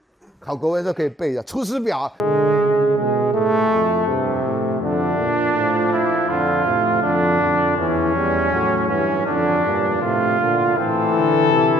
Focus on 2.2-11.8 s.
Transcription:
2.20 2.59 D3 medium
2.20 2.95 G#3 medium
2.60 2.96 C#3 medium
2.98 3.33 B2 medium
2.98 3.33 G#3 medium
3.34 3.70 A2 medium
3.34 4.06 A3 medium
3.70 4.08 F2 medium
4.07 4.43 G2 medium
4.07 4.80 C3 medium
4.43 4.79 A2 medium
4.80 5.17 F2 medium
4.80 5.28 D3 medium
4.80 5.88 D4 medium
5.17 5.56 A#2 medium
5.55 6.03 A2 medium
5.55 6.26 F3 medium
5.92 6.30 E4 medium
6.29 6.64 F2 medium
6.29 6.66 D3 medium
6.29 7.01 F4 medium
6.66 7.03 A2 medium
6.66 7.05 C3 medium
7.02 7.40 F2 medium
7.02 7.77 D3 medium
7.02 7.76 D4 medium
7.41 7.77 F2 medium
7.77 8.15 E2 medium
7.77 8.15 E3 medium
7.77 8.87 C#4 medium
8.15 8.51 E2 medium
8.15 8.51 G3 medium
8.52 8.92 A2 medium
8.52 8.92 F#3 medium
8.89 9.27 G2 medium
8.89 9.26 E3 medium
8.89 9.26 C#4 medium
9.27 9.64 F2 medium
9.27 9.64 D3 medium
9.27 10.00 D4 medium
9.65 10.01 G2 medium
9.65 10.04 A#2 medium
10.02 10.39 A2 medium
10.02 10.39 C3 medium
10.02 10.79 F4 medium
10.40 10.76 A#2 medium
10.40 10.76 D3 medium
10.75 11.13 A2 medium
10.75 11.79 E3 medium
10.75 11.26 C4 medium
10.75 11.79 A4 medium
11.14 11.53 D3 medium
11.51 11.79 C3 medium
11.51 11.79 E4 medium

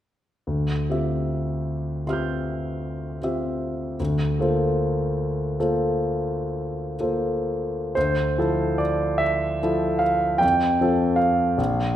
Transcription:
0.47 0.88 D2 soft
0.90 2.04 C4 soft
0.90 2.04 F4 soft
0.90 2.04 G4 soft
0.90 2.05 E5 soft
2.07 3.18 C4 soft
2.07 3.18 F4 soft
2.07 3.19 G4 soft
2.07 3.19 E5 soft
2.07 3.95 C6 soft
2.07 3.97 F6 soft
2.13 3.98 G6 soft
3.23 3.96 C4 soft
3.23 3.96 F4 soft
3.23 3.96 G4 soft
3.23 3.96 E5 soft
4.00 4.37 D2 soft
4.39 5.57 A#3 soft
4.39 5.57 F4 soft
4.39 5.57 A4 soft
4.39 5.58 C5 soft
5.59 6.94 A#3 soft
5.59 6.94 F4 soft
5.59 6.94 A4 soft
5.59 6.95 C5 soft
7.00 7.92 A#3 soft
7.00 7.93 F4 soft
7.00 7.93 A4 soft
7.00 7.93 C5 soft
7.95 8.37 D2 soft
7.95 8.80 C5 soft
8.38 9.59 F3 soft
8.38 9.59 E4 soft
8.38 9.59 A4 soft
8.78 9.21 D5 soft
9.18 10.01 E5 medium
9.63 10.39 F3 soft
9.63 10.39 E4 soft
9.63 10.39 A4 soft
9.99 10.40 F5 soft
10.38 10.79 F2 soft
10.38 11.17 G5 soft
10.81 11.54 F3 soft
10.81 11.55 C4 soft
10.81 11.55 F4 soft
10.81 11.55 A4 soft
11.16 11.96 F5 soft
11.58 11.96 A#1 soft

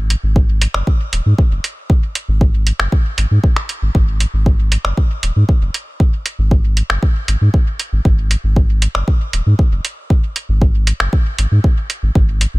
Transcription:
0.00 0.15 G#1 loud
0.10 closed hi-hat medium
0.23 0.67 G#1 loud
0.36 kick loud
0.61 closed hi-hat medium
0.74 0.82 F#1 medium
0.74 finger snap medium
0.87 kick loud
1.13 1.21 D#1 medium
1.13 closed hi-hat medium
1.26 1.34 G#2 medium
1.38 kick loud
1.51 1.59 F#1 medium
1.64 closed hi-hat medium
1.90 kick loud
2.15 closed hi-hat medium
2.28 2.72 G#1 loud
2.41 kick loud
2.67 closed hi-hat medium
2.80 2.87 F#1 medium
2.80 finger snap medium
2.92 kick loud
3.18 3.26 G#1 medium
3.18 closed hi-hat medium
3.31 3.39 G#2 medium
3.44 kick loud
3.56 finger snap medium
3.69 closed hi-hat medium
3.82 3.90 G#1 medium
3.95 4.26 G#1 loud
3.95 kick loud
4.20 closed hi-hat medium
4.33 4.77 G#1 loud
4.46 kick loud
4.72 closed hi-hat medium
4.85 4.93 F#1 medium
4.85 finger snap medium
4.97 kick loud
5.23 5.31 D#1 medium
5.23 closed hi-hat medium
5.36 5.44 G#2 medium
5.49 kick loud
5.62 5.70 F#1 medium
5.74 closed hi-hat medium
6.00 kick loud
6.26 closed hi-hat medium
6.39 6.82 G#1 loud
6.51 kick loud
6.77 closed hi-hat medium
6.90 6.98 F#1 medium
6.90 finger snap medium
7.03 kick loud
7.28 7.36 G#1 medium
7.28 closed hi-hat medium
7.41 7.49 G#2 medium
7.54 kick medium
7.79 closed hi-hat medium
7.92 8.00 G#1 medium
8.05 8.36 G#1 loud
8.05 kick loud
8.31 closed hi-hat medium
8.44 8.87 G#1 loud
8.56 kick medium
8.82 closed hi-hat medium
8.95 9.03 F#1 medium
8.95 finger snap medium
9.08 kick loud
9.33 9.41 D#1 medium
9.33 closed hi-hat medium
9.46 9.54 G#2 medium
9.59 kick loud
9.72 9.80 F#1 medium
9.85 closed hi-hat medium
10.10 kick loud
10.36 closed hi-hat medium
10.49 10.92 G#1 loud
10.62 kick loud
10.87 closed hi-hat medium
11.00 11.08 F#1 medium
11.00 finger snap medium
11.13 kick loud
11.38 11.46 G#1 medium
11.38 closed hi-hat medium
11.51 11.59 G#2 medium
11.64 kick loud
11.90 closed hi-hat medium
12.03 12.11 G#1 medium
12.15 12.46 G#1 loud
12.15 kick loud
12.41 closed hi-hat medium
12.54 12.58 G#1 loud

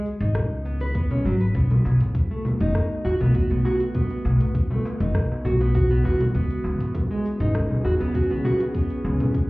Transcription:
0.06 shaker medium
0.20 0.32 G#1 loud
0.20 0.64 D#4 medium
0.20 closed hi-hat soft
0.20 shaker soft
0.35 1.05 C#2 loud
0.35 kick loud
0.35 cross-stick medium
0.35 closed hi-hat medium
0.35 low conga medium
0.35 shaker soft
0.51 shaker soft
0.65 0.80 B3 medium
0.65 shaker medium
0.81 0.94 B4 loud
0.81 closed hi-hat soft
0.81 shaker soft
0.95 1.10 B3 medium
0.95 kick loud
0.95 closed hi-hat medium
0.95 shaker soft
1.11 1.24 C#4 medium
1.11 closed hi-hat soft
1.11 low conga medium
1.11 shaker soft
1.25 1.49 G#1 medium
1.25 1.34 F#3 medium
1.25 shaker medium
1.41 1.54 B4 medium
1.41 closed hi-hat soft
1.41 shaker soft
1.55 1.79 B1 loud
1.55 9.49 E3 medium
1.55 2.14 B3 medium
1.55 kick loud
1.55 closed hi-hat medium
1.55 shaker soft
1.70 6.35 A3 medium
1.70 closed hi-hat soft
1.70 low conga medium
1.70 shaker soft
1.85 1.97 B1 loud
1.85 darbuka ka soft
1.85 darbuka tek medium
1.85 shaker medium
2.00 7.16 F#4 medium
2.00 closed hi-hat soft
2.00 darbuka dum medium
2.00 shaker soft
2.12 9.49 B3 medium
2.12 kick loud
2.12 closed hi-hat medium
2.12 shaker soft
2.31 2.44 A3 medium
2.31 shaker soft
2.45 low conga medium
2.45 shaker medium
2.60 2.72 F#1 loud
2.60 3.04 D#4 medium
2.60 closed hi-hat soft
2.60 shaker soft
2.75 kick loud
2.75 cross-stick medium
2.75 closed hi-hat medium
2.75 shaker soft
2.91 shaker soft
3.05 3.17 E2 medium
3.05 3.14 F#4 loud
3.05 darbuka tek medium
3.05 darbuka dum medium
3.05 shaker medium
3.14 9.49 B4 medium
3.20 3.32 B1 medium
3.20 3.34 B3 medium
3.20 closed hi-hat soft
3.20 darbuka ka medium
3.20 low conga medium
3.20 shaker soft
3.35 3.50 F#4 medium
3.35 kick loud
3.35 closed hi-hat medium
3.35 shaker soft
3.50 3.62 B1 loud
3.50 3.64 B3 medium
3.50 closed hi-hat soft
3.50 darbuka tek soft
3.50 shaker soft
3.65 3.80 F#4 loud
3.65 darbuka ka medium
3.65 darbuka tek medium
3.65 shaker medium
3.80 closed hi-hat soft
3.80 shaker soft
3.95 4.54 B3 medium
3.95 kick loud
3.95 closed hi-hat medium
3.95 low conga medium
3.95 shaker soft
4.10 closed hi-hat soft
4.10 shaker soft
4.25 4.37 B1 loud
4.25 darbuka ka medium
4.25 darbuka tek medium
4.25 shaker medium
4.41 closed hi-hat soft
4.41 darbuka dum medium
4.41 shaker soft
4.55 kick loud
4.55 closed hi-hat medium
4.55 shaker soft
4.70 4.84 A3 medium
4.70 low conga medium
4.70 shaker soft
4.85 darbuka tek medium
4.85 shaker medium
5.00 5.12 F#1 loud
5.00 5.44 D#4 medium
5.00 closed hi-hat soft
5.00 darbuka ka soft
5.00 shaker soft
5.15 5.27 B1 medium
5.15 kick loud
5.15 cross-stick medium
5.15 closed hi-hat medium
5.15 shaker soft
5.31 darbuka ka medium
5.31 shaker soft
5.45 6.00 B1 loud
5.45 5.54 F#4 loud
5.45 low conga medium
5.45 shaker medium
5.61 5.73 B3 medium
5.61 closed hi-hat soft
5.61 darbuka tek medium
5.61 shaker soft
5.75 5.90 F#4 medium
5.75 kick loud
5.75 closed hi-hat medium
5.75 shaker soft
5.90 6.04 B3 medium
5.90 closed hi-hat soft
5.90 darbuka dum medium
5.90 shaker soft
6.04 6.29 E2 medium
6.04 6.20 F#4 loud
6.04 darbuka ka medium
6.04 darbuka tek medium
6.04 shaker medium
6.21 closed hi-hat soft
6.21 low conga medium
6.21 shaker soft
6.35 6.59 C#2 medium
6.35 6.94 B3 medium
6.35 kick loud
6.35 closed hi-hat medium
6.35 shaker soft
6.51 closed hi-hat soft
6.51 shaker soft
6.64 6.77 C#2 loud
6.64 darbuka ka soft
6.64 darbuka tek medium
6.64 shaker medium
6.80 closed hi-hat soft
6.80 darbuka dum medium
6.80 shaker soft
6.95 9.49 C#4 medium
6.95 kick loud
6.95 closed hi-hat medium
6.95 low conga medium
6.95 shaker soft
7.11 7.24 G#3 medium
7.11 9.49 G#4 medium
7.11 shaker soft
7.25 shaker medium
7.40 7.52 G#1 loud
7.40 7.84 D#4 medium
7.40 closed hi-hat soft
7.40 shaker soft
7.54 kick loud
7.54 cross-stick medium
7.54 closed hi-hat medium
7.54 shaker soft
7.71 low conga medium
7.71 shaker soft
7.85 7.97 E2 medium
7.85 7.94 F#4 loud
7.85 darbuka tek medium
7.85 darbuka dum medium
7.85 shaker medium
8.00 8.12 C#2 medium
8.00 8.13 B3 medium
8.00 closed hi-hat soft
8.00 darbuka ka medium
8.00 shaker soft
8.14 8.30 F#4 medium
8.14 kick loud
8.14 closed hi-hat medium
8.14 shaker soft
8.30 8.42 C#2 loud
8.30 8.44 B3 medium
8.30 closed hi-hat soft
8.30 darbuka tek soft
8.30 shaker soft
8.45 8.60 F#4 loud
8.45 darbuka ka medium
8.45 darbuka tek medium
8.45 low conga medium
8.45 shaker medium
8.60 closed hi-hat soft
8.60 shaker soft
8.74 9.33 B3 medium
8.74 kick loud
8.74 closed hi-hat medium
8.74 shaker soft
8.90 closed hi-hat soft
8.90 shaker soft
9.05 9.17 C#2 loud
9.05 darbuka ka medium
9.05 darbuka tek medium
9.05 shaker medium
9.20 closed hi-hat soft
9.20 low conga medium
9.20 darbuka dum medium
9.20 shaker soft
9.34 kick loud
9.34 closed hi-hat medium
9.34 shaker soft

